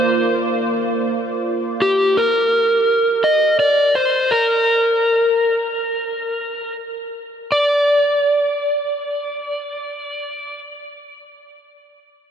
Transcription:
Already playing: A#3 F4 C5 D5
1.82 G4
2.17 A#4
3.24 D#5
3.59 D5
3.95 C5
4.31 A#4
7.52 D5

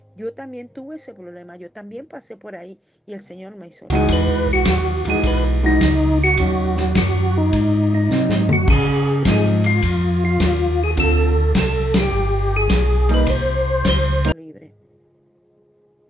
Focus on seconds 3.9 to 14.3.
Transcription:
Already playing: C#2
3.90 E3 G#3 D#4 F#4, ride
3.95 G#4
4.09 E2, kick, ride
4.13 B4
4.27 D#2
4.46 B1
4.53 F#4
4.65 D#2, kick, snare, hi-hat pedal, ride
5.05 D#2 E3 G#3 D#4 F#4, ride
5.10 G#4
5.23 B1 B4, kick, ride
5.63 E3 G#3 D#4 F#4
5.80 C#2, kick, snare, hi-hat pedal, ride
6.24 F#4
6.37 D#2 D#3 F#3 C#4, kick, ride
6.77 snare
6.95 F#2 F#4, kick, snare, hi-hat pedal, ride
7.37 D#4
7.52 G#2, kick, ride
7.95 D#4
8.09 C3 F#3 C4 D#4, snare, hi-hat pedal
8.29 G#2, snare
8.48 F#2, mid tom
8.53 F#4
8.67 C#3 G#4, kick, crash
9.25 G#2 F3 C4 D#4 G#4, kick, snare, hi-hat pedal, ride
9.64 F4, ride
9.82 F2, kick, ride
10.25 F4
10.40 D#2, kick, snare, hi-hat pedal, ride
10.84 G#4
10.97 D2 D3 C4 F4 A4, kick, ride
11.54 C2, kick, snare, hi-hat pedal, ride
11.59 A4
11.94 snare, ride
11.99 G4
12.11 G1
12.57 G#4
12.69 B1, kick, snare, hi-hat pedal, ride
13.09 G3 A#3 D#4, ride
13.14 B4
13.26 C2 C5, kick, ride
13.85 C#2 C5, kick, snare, hi-hat pedal, ride
14.25 G3 A#3 D#4, ride
14.29 A#4

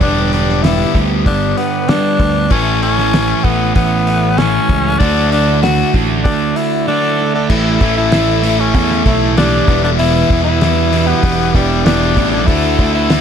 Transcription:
0.01 E1 G2 D3 G3 B3 D4 G4, kick, open hi-hat
0.33 D4, open hi-hat
0.49 snare
0.63 G3 B3 D4 E4 G4, snare, open hi-hat
0.94 D2 G2 D3 G3, kick, open hi-hat
1.26 G1 D4, kick, open hi-hat
1.57 G3 B3 D4 G4, open hi-hat
1.88 G2 D3 G3 B3 D4 G4, snare, open hi-hat
2.20 D2 G3 B3 D4 G4, kick, open hi-hat
2.50 A1 A2 E3 A3 C#4 E4 A4, kick, open hi-hat
2.82 C#4, open hi-hat
2.98 snare
3.13 E3 A3 C#4 E4, snare, open hi-hat
3.44 A1 A2 E3 A3 B3, kick, open hi-hat
3.75 A1 B3, kick, open hi-hat
4.07 A3 C#4 E4, open hi-hat
4.38 A2 E3 A3 C#4 E4, snare, open hi-hat
4.69 C#2 A3 C#4 E4, kick, open hi-hat
4.99 D2 D3 F#3 A3 D4 E4 F#4, kick, open hi-hat
5.32 D4, open hi-hat
5.62 F#3 A3 D4 E4 F#4, snare, open hi-hat
5.94 A1 D3 A3 D4, kick, open hi-hat
6.24 D2 D4, kick, open hi-hat
6.56 A3 D4 E4, open hi-hat
6.87 D3 F#3 A3 D4 E4 A4
7.19 A3 D4 E4
7.35 D4 A4
7.50 A1 A2 E3 A3 C#4 E4 A4, kick, crash
7.81 A1 A2 E3 A3 C#4 E4, kick, open hi-hat
7.97 E4 A4
8.11 A2 E3 A3 C#4 E4, snare, open hi-hat
8.43 A2 E3 A3 C#4 E4, open hi-hat
8.60 C#4 A4
8.74 E2 A2 E3 A3 C#4 E4, kick, open hi-hat
8.91 snare
9.05 B1 A2 E3 A3 C#4 E4, kick, open hi-hat
9.37 A2 E3 A3 C#4 D4 E4 G4, snare, open hi-hat
9.68 E1 E2 B2 E3 G3 B3 E4, kick, open hi-hat
9.84 D4 A4
9.98 E2 B2 E3 G3 B3 E4 B4, open hi-hat
10.30 E2 B2 E3 G3 B3 E4, kick, open hi-hat
10.44 E4 B4
10.61 E2 B2 E3 G3 B3 E4, snare, open hi-hat
10.91 E2 B2 E3 G3 B3 E4, open hi-hat
11.07 B3 G4
11.23 E1 E2 B2 E3 G3 B3 E4, kick, open hi-hat
11.54 E1 E2 B2 E3 G3 B3 D4 E4, kick, open hi-hat
11.85 E2 B2 E3 G3 B3 D4 E4 G4, snare, open hi-hat
12.16 A1 E2 B2 E3 G3 B3 E4, kick, open hi-hat
12.31 D4 A4
12.46 D2 D3 A3 D4 E4 F#4 A4, kick, open hi-hat
12.79 D2 D3 A3 D4 F#4, kick, open hi-hat
12.94 E4 B4
13.10 D3 A3 D4 F#4, snare, open hi-hat

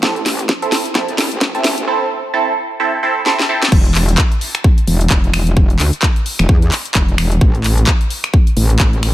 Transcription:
0.03 A1 C4 E4 A4, kick, snare
0.16 closed hi-hat
0.26 snare, open hi-hat
0.39 closed hi-hat
0.49 kick, snare
0.62 C4 E4 A4, closed hi-hat
0.72 snare, open hi-hat
0.85 closed hi-hat
0.95 C2 C4 E4 A4, kick, snare
1.08 closed hi-hat
1.18 snare, open hi-hat
1.32 A1, closed hi-hat
1.41 kick, snare
1.55 C4 E4 A4, closed hi-hat
1.64 snare, open hi-hat
1.78 A1, closed hi-hat
1.87 C4 E4 A4
2.34 C4 E4 A4
2.80 C4 E4 A4
3.03 C4 E4 A4
3.26 C4 E4 A4, snare
3.39 snare
3.49 C4 E4 A4
3.62 snare
3.72 E1, kick, crash
3.85 closed hi-hat
3.95 clap, open hi-hat
4.09 closed hi-hat
4.18 kick, clap
4.32 closed hi-hat
4.41 open hi-hat
4.55 finger snap, closed hi-hat
4.64 kick
4.78 closed hi-hat
4.87 E1, open hi-hat
5.01 closed hi-hat
5.10 E1, kick, clap
5.24 closed hi-hat
5.34 finger snap, open hi-hat
5.47 closed hi-hat
5.57 E1, kick
5.70 closed hi-hat
5.79 D2, clap, open hi-hat
5.93 closed hi-hat
6.02 kick, clap
6.16 closed hi-hat
6.26 open hi-hat
6.39 E1, finger snap, closed hi-hat
6.49 E2, kick
6.62 closed hi-hat
6.72 clap, open hi-hat
6.85 closed hi-hat
6.95 E1, kick, clap
7.09 closed hi-hat
7.18 E1, finger snap, open hi-hat
7.32 closed hi-hat
7.41 A1, kick
7.55 closed hi-hat
7.64 clap, open hi-hat
7.78 closed hi-hat
7.87 kick, clap
8.01 closed hi-hat
8.10 open hi-hat
8.24 finger snap, closed hi-hat
8.34 kick
8.47 closed hi-hat
8.57 A1, open hi-hat
8.70 closed hi-hat
8.79 A1, kick, clap
8.93 closed hi-hat
9.03 finger snap, open hi-hat

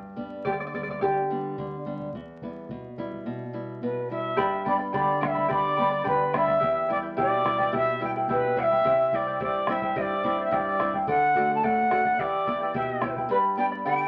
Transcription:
Already playing: G2
0.16 G3 B3 D4, bombo low
0.45 D3 G4 D5, bombo low
0.52 D5
0.60 D5
0.67 D5
0.74 G3 B3 D4 D5, bombo low
0.83 D5
0.88 D5, bombo low
1.01 D3 G4 D5, bombo low
1.30 G3 B3 D4
1.58 D3, bombo low
1.86 G3 B3 D4, bombo low
2.00 bombo low
2.13 E2, bombo low
2.41 G3 B3 E4, bombo low
2.69 B2, bombo low
2.98 G3 B3 E4, bombo low
3.12 bombo low
3.26 B2
3.53 G3 B3 E4
3.82 B2 B4
4.10 G3 B3 E4 E5
4.37 G2 G4 B4 D5 G5 B5, bombo low
4.65 G3 B3 D4 B4 D5 G5 B5, bombo low
4.78 B4 D5 B5
4.93 D3 G4 B4 D5 G5 B5, bombo low
5.21 G3 B3 D4 B4 D5 F#5 G5 B5, bombo rim, bombo low
5.27 E5
5.34 B4 D5 B5, bombo low
5.48 D3 G4 B4 D5 G5 B5, bombo low
5.76 G3 B3 D4 B4 D5 G5 B5, bombo low
5.90 B4 D5 B5
6.04 D3 G4 B4 D5 G5 B5, bombo low
6.33 G3 B3 D4 B4 D5 E5 G5 B5, bombo rim, bombo low
6.47 B4 D5 B5, bombo low
6.60 E2 E4 G4 B4 E5 G5, bombo low
6.88 G3 B3 E4 B4 D5 E5 G5, bombo low
7.03 E4 B4 G5
7.17 B2 E4 G4 B4 D5 E5 G5, bombo low
7.44 G3 B3 E4 B4 E5 G5, bombo rim, bombo low
7.58 E4 B4 G5, bombo low
7.72 B2 E4 G4 B4 E5 G5, bombo low
7.76 E5
8.00 G3 B3 E4 B4 E5 G5, bombo low
8.04 G5
8.16 E4 B4 G5
8.29 B2 E4 G4 B4 E5 G5, bombo low
8.56 G3 B3 E4 B4 E5 F#5 G5, bombo low
8.62 E5
8.71 E4 B4 G5, bombo low
8.84 C3 E4 G4 C5 E5 G5, bombo low
9.12 G3 C4 E4 C5 D5 E5 G5, bombo low
9.27 E4 C5 G5
9.40 G2 E4 G4 C5 D5 E5 G5, bombo low
9.67 G3 C4 E4 C5 E5 G5, bombo rim, bombo low
9.81 E4 C5 G5, bombo low
9.96 G2 E4 G4 C5 D#5 E5 G5, bombo low
10.01 D5
10.23 G3 C4 E4 C5 E5 G5, bombo low
10.38 E4 C5 G5
10.43 E5
10.51 G2 E4 G4 C5 D5 E5 G5, bombo low
10.79 G3 C4 E4 C5 E5 G5, bombo rim, bombo low
10.93 E4 C5 G5, bombo low
11.07 D3 A4 D5 F#5, bombo low
11.34 A3 D4 F#4 A4 D5 F#5, bombo low
11.50 D5 F#5
11.55 A5
11.63 A2 A4 D5 F#5, bombo low
11.91 A3 D4 F#4 A4 D5 F#5, bombo rim, bombo low
12.05 D5 F#5, bombo low
12.19 E3 E4 G4 B4 D5 E5 G5, bombo low
12.47 B3 E4 G4 B4 E5 G5, bombo low
12.61 E4 B4 G5
12.74 B2 E4 G4 B4 E5 G5, bombo low
13.01 B3 E4 G4 B4 E5 G5, bombo rim, bombo low
13.16 E4 B4 G5, bombo low
13.29 G2 G4 B4 D5 G5 B5
13.57 B3 D4 G4 B4 D5 G5 B5
13.71 B4 D5 B5
13.85 D3 G4 B4 D5 G5 B5

